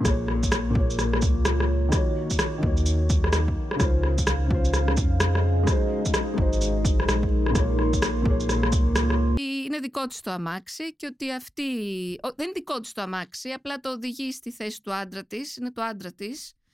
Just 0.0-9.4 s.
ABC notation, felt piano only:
X:1
M:4/4
L:1/8
Q:"Swing 16ths" 1/4=128
K:Bbm
V:1 name="Felt piano"
[B,,B,Ad]3 [B,,B,Ad]4- [B,,B,Ad] | [E,B,Gd]3 [E,B,Gd]4- [E,B,Gd] | [D,DFc]3 [D,DFc]4- [D,DFc] | [A,EGc]3 [A,EGc]4- [A,EGc] |
[B,,B,Ad]3 [B,,B,Ad]4- [B,,B,Ad] |]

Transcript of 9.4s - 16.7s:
είναι δικό της το αμάξι και ότι αυτή... ο- δεν είναι δικό της το αμάξι, απλά το οδηγεί στη θέση του άντρα της, είναι το άντρα της.